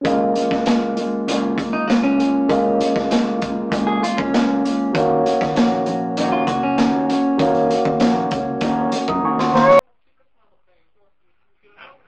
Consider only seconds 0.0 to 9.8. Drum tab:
HH |x-x-x-x-x-x-x-x-|x-x-x-x-x-x-x-x-|x-xxx-x-x-x-x-x-|xxx-x-x-x-x-----|
SD |---oo-------o---|---oo-------o---|---oo-------o---|----o--------ooo|
BD |o--o------o-----|o--o--o-o--o----|o--o------o-----|o--o--o-o--o----|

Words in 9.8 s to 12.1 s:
לו מספיק אשמה בחיים, יש לו מספיק- כאילו, לא